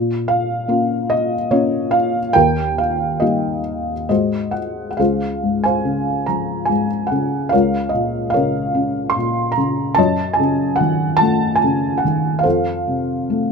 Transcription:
0.00 2.31 A#2 medium
0.28 1.12 F5 medium
0.68 1.35 A#3 medium
0.68 1.35 C#4 soft
0.68 1.35 F4 medium
1.10 1.52 D#5 medium
1.51 2.19 A#3 soft
1.51 2.19 C#4 soft
1.51 2.19 F4 medium
1.51 1.94 C#5 medium
1.91 2.32 F5 medium
2.33 4.06 D#2 medium
2.33 3.60 A#4 medium
2.33 2.79 G5 loud
2.78 3.22 F5 medium
3.20 3.92 G3 soft
3.20 3.92 A#3 soft
3.20 3.92 D#4 soft
3.20 4.51 G4 soft
3.20 4.08 D#5 medium
4.09 4.97 G#2 medium
4.09 4.96 F#4 soft
4.09 4.96 C5 soft
4.09 4.56 D#5 medium
4.51 4.88 F#5 medium
4.91 4.99 F#5 soft
4.97 7.49 C#2 medium
4.97 6.24 G#4 medium
4.97 5.64 C5 soft
4.97 5.64 F5 medium
5.43 6.68 G#2 soft
5.64 6.87 C5 medium
5.64 6.87 F5 soft
5.64 6.24 G#5 medium
5.85 7.10 C#3 soft
6.26 7.49 F3 soft
6.26 6.70 A#5 medium
6.65 7.06 G#5 medium
6.69 7.50 G#2 soft
7.07 7.52 F#5 medium
7.11 7.52 C#3 soft
7.49 8.33 A#4 medium
7.49 8.32 C#5 medium
7.49 7.90 F5 medium
7.54 9.94 C#2 medium
7.89 8.33 D#5 medium
7.94 9.15 A#2 soft
8.30 9.52 A#4 medium
8.30 9.52 C#5 medium
8.30 9.16 F5 medium
8.36 9.56 C#3 soft
8.75 9.94 C#4 medium
9.10 9.55 C6 medium
9.16 9.96 A#2 medium
9.52 9.97 A#5 medium
9.57 9.97 C#3 soft
9.95 12.41 F#2 medium
9.95 11.18 D#5 medium
9.95 10.39 A5 loud
9.99 11.18 C#5 medium
10.33 10.79 G#5 medium
10.40 11.62 C#3 soft
10.76 11.20 F#5 medium
10.80 12.03 D#3 medium
11.17 11.57 A5 loud
11.21 12.42 A3 soft
11.56 12.02 G#5 medium
11.64 12.44 C#3 medium
11.98 12.44 F#5 medium
12.05 12.45 D#3 soft
12.39 13.51 F5 medium
12.43 13.51 F2 medium
12.43 13.51 A4 medium
12.43 13.51 C5 medium
12.87 13.51 C3 soft
13.30 13.51 A3 soft

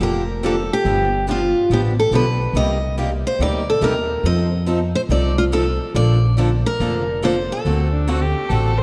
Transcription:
0.00 0.68 F1 medium
0.00 0.22 D3 medium
0.00 0.22 F3 medium
0.00 0.22 A#3 medium
0.00 0.22 D4 medium
0.00 0.22 G4 medium
0.00 0.45 A#4 medium
0.43 0.54 D3 medium
0.43 0.54 F3 medium
0.43 0.54 A#3 medium
0.43 0.55 D4 medium
0.43 0.55 G4 medium
0.43 0.72 A4 medium
0.73 1.25 G4 medium
0.85 1.53 G1 medium
0.85 1.07 D3 medium
0.85 1.07 F3 medium
0.85 1.07 B3 medium
0.85 1.07 D4 medium
0.85 1.08 G4 medium
1.28 1.39 D3 medium
1.28 1.39 F3 medium
1.28 1.39 B3 medium
1.28 1.40 D4 medium
1.28 1.73 F4 medium
1.28 1.40 G4 medium
1.70 2.06 A1 medium
1.70 1.92 D3 medium
1.70 1.92 F3 medium
1.70 1.92 B3 medium
1.70 1.92 D4 medium
1.70 1.93 G4 medium
1.70 1.80 G4 medium
2.00 2.14 A4 medium
2.11 2.48 B1 medium
2.11 2.24 D3 medium
2.11 2.24 F3 medium
2.11 2.24 B3 medium
2.11 2.25 D4 medium
2.11 2.25 G4 medium
2.15 2.56 B4 medium
2.53 3.22 C2 medium
2.53 2.76 C3 medium
2.53 2.77 G3 medium
2.53 2.77 A#3 medium
2.53 2.77 D#4 medium
2.53 2.77 G4 medium
2.53 2.95 D#5 medium
2.98 3.09 C3 medium
2.98 3.09 G3 medium
2.98 3.09 A#3 medium
2.98 3.09 D#4 medium
2.98 3.09 G4 medium
3.27 3.40 C5 medium
3.39 3.75 D2 medium
3.39 3.62 C3 medium
3.39 3.62 G3 medium
3.39 3.62 A#3 medium
3.39 3.62 D#4 medium
3.39 3.62 G4 medium
3.39 3.69 D5 medium
3.70 3.83 A4 medium
3.81 4.18 D#2 medium
3.81 3.93 C3 medium
3.81 3.93 G3 medium
3.81 3.94 A#3 medium
3.81 3.94 D#4 medium
3.81 3.94 G4 medium
3.81 4.27 A#4 medium
4.23 4.92 F2 medium
4.23 4.47 F3 medium
4.23 4.47 C4 medium
4.23 4.47 D#4 medium
4.23 4.47 A4 medium
4.23 4.65 D#5 medium
4.66 4.78 F3 medium
4.66 4.78 C4 medium
4.66 4.78 D#4 medium
4.66 4.79 A4 medium
4.95 5.00 C5 medium
5.09 5.77 C2 medium
5.09 5.32 F3 medium
5.09 5.32 C4 medium
5.09 5.32 D#4 medium
5.09 5.32 A4 medium
5.09 5.36 D5 medium
5.38 5.43 F4 medium
5.52 5.64 F3 medium
5.52 5.64 C4 medium
5.52 5.64 D#4 medium
5.52 5.92 A4 medium
5.52 5.64 A4 medium
5.94 6.63 A#1 medium
5.94 6.16 D3 medium
5.94 6.16 F3 medium
5.94 6.17 A#3 medium
5.94 6.17 D4 medium
5.94 6.17 A4 medium
5.94 6.35 D5 medium
6.38 6.49 D3 medium
6.38 6.49 F3 medium
6.38 6.49 A#3 medium
6.38 6.49 D4 medium
6.38 6.49 A4 medium
6.66 7.25 A#4 medium
6.80 7.48 F1 medium
6.80 7.02 D3 medium
6.80 7.02 F3 medium
6.80 7.02 A#3 medium
6.80 7.02 D4 medium
6.80 7.02 A4 medium
7.22 7.34 D3 medium
7.22 7.34 F3 medium
7.22 7.34 A#3 loud
7.22 7.34 D4 medium
7.22 7.34 A4 loud
7.22 7.51 C5 medium
7.52 8.82 A4 medium
7.65 8.33 D2 medium
7.65 7.87 D3 medium
7.65 7.87 A3 medium
7.65 7.87 C4 medium
7.65 7.87 F#4 medium
7.65 7.87 A4 medium
7.92 8.10 D4 medium
8.07 8.19 D3 medium
8.07 8.19 A3 medium
8.07 8.19 C4 medium
8.07 8.19 F#4 medium
8.07 8.23 F#4 medium
8.07 8.19 A4 medium
8.21 8.51 G4 medium
8.49 8.82 A1 medium
8.49 8.72 D3 medium
8.49 8.72 A3 medium
8.49 8.72 C4 medium
8.49 8.72 F#4 medium
8.49 8.79 A4 medium
8.49 8.72 A4 medium
8.78 8.82 C5 medium

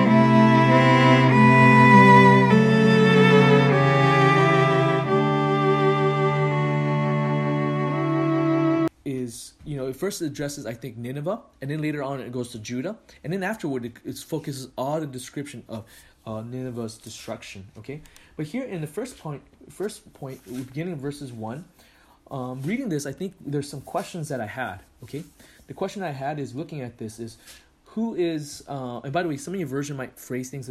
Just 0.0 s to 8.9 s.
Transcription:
0.00 0.10 G3 loud
0.06 2.52 C3 loud
0.06 0.68 A3 loud
0.06 0.71 A3 medium
0.06 1.34 E4 loud
0.70 1.32 B3 medium
0.70 1.31 C4 loud
1.32 1.94 A3 medium
1.32 1.94 A3 loud
1.32 2.52 B4 loud
1.92 2.51 G3 medium
1.92 2.52 G3 loud
2.50 5.10 C#3 loud
2.50 3.75 F#3 loud
2.50 3.08 A3 medium
2.50 3.74 A4 loud
3.09 3.75 B3 medium
3.73 5.09 E3 medium
3.73 4.40 C#4 medium
3.73 5.08 G4 loud
4.39 5.08 E4 medium
5.08 8.88 D3 medium
5.08 6.35 A3 medium
5.08 8.88 D4 medium
5.08 6.52 G4 loud
6.51 7.93 A3 medium
6.51 8.88 F#4 medium
7.91 8.88 E4 medium

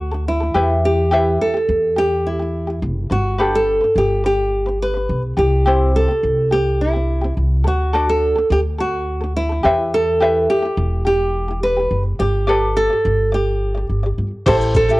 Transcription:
0.00 0.51 D2 medium
0.00 0.28 F#4 medium
0.11 0.36 D4 soft
0.11 0.35 A4 soft
0.28 0.67 E4 medium
0.40 0.54 D4 soft
0.40 0.54 A4 soft
0.54 1.36 E2 medium
0.54 1.11 E4 medium
0.54 1.11 G4 medium
0.54 1.12 B4 medium
0.54 1.12 E5 medium
0.85 1.37 G4 medium
1.11 1.55 E4 medium
1.11 1.53 G4 medium
1.11 1.55 B4 medium
1.11 1.55 E5 medium
1.41 1.98 A4 medium
1.54 1.78 E4 medium
1.54 1.77 G4 soft
1.69 2.84 E2 medium
1.96 2.21 E4 medium
1.96 2.19 G4 soft
1.96 2.27 G4 medium
2.27 2.79 E4 medium
2.39 2.64 E4 soft
2.39 2.62 G4 soft
2.67 2.92 E4 soft
2.67 2.90 G4 soft
2.82 3.06 F#1 medium
3.10 3.78 G1 medium
3.10 3.34 D4 medium
3.10 3.51 F#4 medium
3.10 3.33 B4 soft
3.38 3.82 D4 medium
3.38 3.82 G4 medium
3.38 3.82 A4 medium
3.38 3.80 B4 medium
3.55 3.94 A4 medium
3.81 4.06 D4 soft
3.81 4.04 B4 soft
3.95 5.05 G1 medium
3.95 4.23 G4 medium
4.24 4.48 D4 medium
4.24 4.82 G4 medium
4.24 4.47 B4 soft
4.66 4.90 D4 soft
4.66 4.89 B4 soft
4.82 5.21 B4 medium
4.94 5.19 D4 soft
4.94 5.17 B4 soft
5.09 5.33 B1 medium
5.37 6.05 C2 medium
5.37 5.61 C4 medium
5.37 5.60 G4 medium
5.37 5.91 G4 medium
5.66 6.09 C4 medium
5.66 6.09 E4 medium
5.66 6.07 G4 medium
5.66 6.10 C5 medium
5.96 6.48 A4 medium
6.08 6.33 C4 soft
6.08 6.31 G4 soft
6.23 7.33 C2 medium
6.51 6.75 C4 medium
6.51 6.74 G4 soft
6.51 6.81 G4 medium
6.81 7.33 E4 medium
6.93 7.18 C4 soft
6.93 7.16 G4 soft
7.21 7.46 C4 soft
7.21 7.44 G4 soft
7.37 7.65 C2 medium
7.64 8.32 D2 medium
7.64 7.89 D4 medium
7.64 8.06 F#4 medium
7.64 7.87 A4 medium
7.93 8.36 D4 medium
7.93 8.37 F#4 medium
7.93 8.34 A4 medium
7.93 8.37 D5 medium
8.09 8.52 A4 medium
8.35 8.60 D4 soft
8.35 8.58 A4 soft
8.50 9.60 D2 medium
8.50 8.59 G4 medium
8.78 9.02 D4 medium
8.78 9.36 F#4 medium
8.78 9.01 A4 medium
9.21 9.45 D4 soft
9.21 9.44 A4 soft
9.36 9.76 E4 medium
9.49 9.63 D4 soft
9.49 9.63 A4 soft
9.63 10.46 E2 medium
9.63 10.20 E4 medium
9.63 10.20 G4 medium
9.63 10.22 B4 medium
9.63 10.21 E5 medium
9.94 10.50 A4 medium
10.20 10.63 E4 medium
10.20 10.61 G4 medium
10.20 10.64 B4 medium
10.20 10.64 E5 medium
10.50 11.02 G4 medium
10.62 10.87 E4 soft
10.62 10.85 G4 soft
10.77 11.87 E1 medium
11.05 11.29 E4 medium
11.05 11.28 G4 medium
11.05 11.63 G4 medium
11.48 11.72 E4 soft
11.48 11.71 G4 soft
11.63 12.02 B4 medium
11.77 12.01 E4 soft
11.77 11.99 G4 soft
11.91 12.14 F#1 medium
12.19 12.87 G1 medium
12.19 12.72 G4 medium
12.19 12.43 G4 medium
12.19 12.42 D5 medium
12.47 12.90 G4 medium
12.47 12.91 A4 medium
12.47 12.91 B4 medium
12.47 12.89 D5 medium
12.77 13.34 A4 medium
12.90 13.14 G4 soft
12.90 13.13 D5 soft
13.05 13.86 G1 medium
13.32 13.86 G4 medium
13.32 13.57 G4 medium
13.32 13.55 D5 medium
13.75 13.99 G4 soft
13.75 13.98 D5 soft
13.90 14.13 G1 medium
14.03 14.28 G4 soft
14.03 14.26 D5 soft
14.18 14.30 G1 medium
14.46 14.99 A1 loud
14.46 14.89 E4 medium
14.46 14.89 G4 medium
14.46 14.88 A4 medium
14.46 14.89 C5 medium
14.46 14.55 C5 medium
14.46 kick medium
14.46 crash medium
14.46 shaker medium
14.61 shaker soft
14.74 14.99 A4 medium
14.74 kick medium
14.74 shaker medium
14.89 14.99 E4 soft
14.89 14.99 G4 soft
14.89 14.99 A4 medium
14.89 shaker soft

